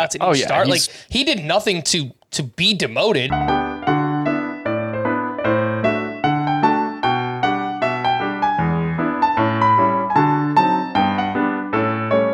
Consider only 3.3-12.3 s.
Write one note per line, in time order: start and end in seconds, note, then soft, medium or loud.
3.30 3.42 D2 medium
3.30 3.40 F#5 medium
3.41 3.47 F#5 medium
3.48 3.69 B3 soft
3.48 3.69 D4 soft
3.48 3.70 G4 soft
3.48 3.76 G5 medium
3.82 3.87 F5 medium
3.87 4.20 D3 medium
3.87 4.10 F#4 soft
3.87 4.20 F#5 medium
4.26 4.47 B3 soft
4.26 4.48 D4 soft
4.26 4.48 E4 soft
4.26 4.59 E5 medium
4.65 4.99 A2 medium
4.65 4.88 D5 medium
4.93 5.04 C5 medium
5.05 5.26 B3 soft
5.05 5.27 D4 soft
5.05 5.27 E4 medium
5.05 5.33 B4 medium
5.38 5.44 D5 medium
5.44 5.78 A2 medium
5.44 5.78 C5 medium
5.83 6.05 A3 soft
5.83 6.06 D4 soft
5.83 6.06 F#4 soft
5.83 6.17 E5 medium
6.24 6.57 D3 medium
6.24 6.43 F#5 medium
6.47 6.60 G5 medium
6.63 6.84 A3 soft
6.63 6.84 D4 soft
6.63 6.84 F#4 soft
6.63 6.96 A5 medium
7.03 7.36 B2 medium
7.03 7.36 G5 medium
7.43 7.64 G3 soft
7.43 7.64 D4 soft
7.43 7.65 G4 medium
7.43 7.76 F#5 medium
7.81 8.14 B2 medium
7.81 8.01 E5 medium
8.05 8.38 G5 medium
8.20 8.41 G3 soft
8.20 8.42 D4 medium
8.20 8.42 G4 medium
8.42 9.09 G#5 medium
8.59 8.92 E2 medium
8.59 8.82 G#3 soft
8.98 9.20 B3 soft
8.98 9.20 D4 soft
8.98 9.20 E4 medium
9.22 9.55 A5 medium
9.37 9.71 A2 medium
9.37 9.60 C#4 medium
9.62 10.03 B5 medium
9.78 9.99 G3 medium
9.78 10.00 C#4 medium
9.78 10.00 E4 medium
10.10 10.16 G#5 medium
10.16 10.49 D3 medium
10.16 10.39 F#4 soft
10.16 10.49 A5 medium
10.56 10.78 F#3 soft
10.56 10.78 C4 soft
10.56 10.78 D#4 soft
10.56 10.89 A5 loud
10.95 11.28 G2 medium
10.95 11.18 B3 soft
10.95 11.15 G5 medium
11.18 11.32 F#5 medium
11.35 11.56 G3 soft
11.35 11.56 B3 medium
11.35 11.57 D4 medium
11.73 12.06 A2 medium
11.73 11.96 C#4 soft
11.73 12.07 A4 medium
12.11 12.33 G3 soft
12.11 12.34 A3 soft
12.11 12.34 C#4 medium
12.11 12.34 C#5 medium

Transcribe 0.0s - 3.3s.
at each Oh, yeah, start. Like he did nothing to to be demoted.